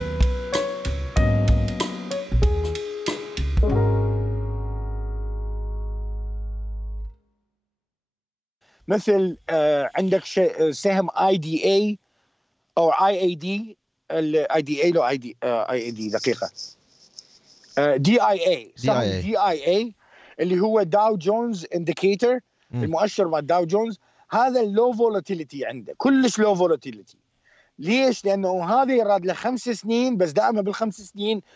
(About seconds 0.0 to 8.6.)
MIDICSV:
0, 0, Header, 1, 4, 480
1, 0, Start_track
1, 0, Key_signature, 5, "minor"
1, 0, Tempo, 631579
1, 886, Time_signature, 4, 2, 24, 8
1, 6541, End_track
2, 0, Start_track
2, 0, Title_t, "Grand piano"
2, 0, Program_c, 0, 0
2, 0, Note_on_c, 0, 54, 55
2, 0, Note_on_c, 0, 59, 49
2, 0, Note_on_c, 0, 61, 57
2, 0, Note_on_c, 0, 70, 50
2, 0, Note_on_c, 0, 71, 96
2, 399, Note_on_c, 0, 73, 92
2, 424, Note_off_c, 0, 71, 0
2, 852, Note_off_c, 0, 73, 0
2, 870, Note_off_c, 0, 54, 0
2, 875, Note_off_c, 0, 59, 0
2, 880, Note_off_c, 0, 61, 0
2, 881, Note_on_c, 0, 75, 93
2, 882, Note_on_c, 0, 54, 52
2, 884, Note_on_c, 0, 58, 46
2, 886, Note_on_c, 0, 59, 42
2, 891, Note_on_c, 0, 61, 56
2, 1094, Note_off_c, 0, 70, 0
2, 1574, Note_off_c, 0, 54, 0
2, 1575, Note_off_c, 0, 58, 0
2, 1576, Note_off_c, 0, 59, 0
2, 1579, Note_off_c, 0, 61, 0
2, 1600, Note_on_c, 0, 73, 73
2, 1626, Note_off_c, 0, 75, 0
2, 1655, Note_off_c, 0, 73, 0
2, 1839, Note_on_c, 0, 68, 72
2, 2532, Note_off_c, 0, 68, 0
2, 2757, Note_on_c, 0, 56, 67
2, 2790, Note_on_c, 0, 61, 58
2, 2820, Note_on_c, 0, 66, 58
2, 2854, Note_on_c, 0, 70, 74
2, 5296, Note_off_c, 0, 56, 0
2, 5329, Note_off_c, 0, 61, 0
2, 5359, Note_off_c, 0, 66, 0
2, 5393, Note_off_c, 0, 70, 0
2, 6541, End_track
3, 0, Start_track
3, 0, Title_t, "Upright bass"
3, 0, Program_c, 1, 32
3, 0, Note_on_c, 1, 39, 82
3, 142, Note_off_c, 1, 39, 0
3, 650, Note_on_c, 1, 37, 85
3, 783, Note_off_c, 1, 37, 0
3, 890, Note_on_c, 1, 32, 88
3, 1237, Note_off_c, 1, 32, 0
3, 1761, Note_on_c, 1, 34, 78
3, 1839, Note_off_c, 1, 34, 0
3, 1847, Note_on_c, 1, 39, 86
3, 2061, Note_off_c, 1, 39, 0
3, 2568, Note_on_c, 1, 37, 78
3, 2702, Note_off_c, 1, 37, 0
3, 2809, Note_on_c, 1, 32, 85
3, 5347, Note_off_c, 1, 32, 0
3, 6541, End_track
4, 0, Start_track
4, 0, Title_t, "Drums"
4, 156, Note_on_c, 9, 36, 98
4, 169, Note_on_c, 9, 51, 61
4, 232, Note_off_c, 9, 36, 0
4, 245, Note_off_c, 9, 51, 0
4, 406, Note_on_c, 9, 44, 50
4, 406, Note_on_c, 9, 51, 67
4, 418, Note_on_c, 9, 37, 95
4, 482, Note_off_c, 9, 44, 0
4, 482, Note_off_c, 9, 51, 0
4, 494, Note_off_c, 9, 37, 0
4, 643, Note_on_c, 9, 51, 54
4, 719, Note_off_c, 9, 51, 0
4, 886, Note_on_c, 9, 51, 63
4, 888, Note_on_c, 9, 36, 101
4, 962, Note_off_c, 9, 51, 0
4, 964, Note_off_c, 9, 36, 0
4, 1122, Note_on_c, 9, 51, 52
4, 1130, Note_on_c, 9, 36, 90
4, 1198, Note_off_c, 9, 51, 0
4, 1206, Note_off_c, 9, 36, 0
4, 1277, Note_on_c, 9, 51, 38
4, 1353, Note_off_c, 9, 51, 0
4, 1366, Note_on_c, 9, 44, 44
4, 1366, Note_on_c, 9, 51, 61
4, 1372, Note_on_c, 9, 37, 104
4, 1442, Note_off_c, 9, 44, 0
4, 1442, Note_off_c, 9, 51, 0
4, 1448, Note_off_c, 9, 37, 0
4, 1606, Note_on_c, 9, 51, 49
4, 1682, Note_off_c, 9, 51, 0
4, 1846, Note_on_c, 9, 36, 81
4, 1846, Note_on_c, 9, 51, 60
4, 1922, Note_off_c, 9, 36, 0
4, 1922, Note_off_c, 9, 51, 0
4, 2003, Note_on_c, 9, 37, 32
4, 2079, Note_off_c, 9, 37, 0
4, 2090, Note_on_c, 9, 51, 56
4, 2166, Note_off_c, 9, 51, 0
4, 2327, Note_on_c, 9, 44, 48
4, 2327, Note_on_c, 9, 51, 67
4, 2339, Note_on_c, 9, 37, 92
4, 2403, Note_off_c, 9, 44, 0
4, 2403, Note_off_c, 9, 51, 0
4, 2415, Note_off_c, 9, 37, 0
4, 2561, Note_on_c, 9, 51, 47
4, 2637, Note_off_c, 9, 51, 0
4, 2715, Note_on_c, 9, 36, 71
4, 2791, Note_off_c, 9, 36, 0
4, 6541, End_track
0, 0, End_of_file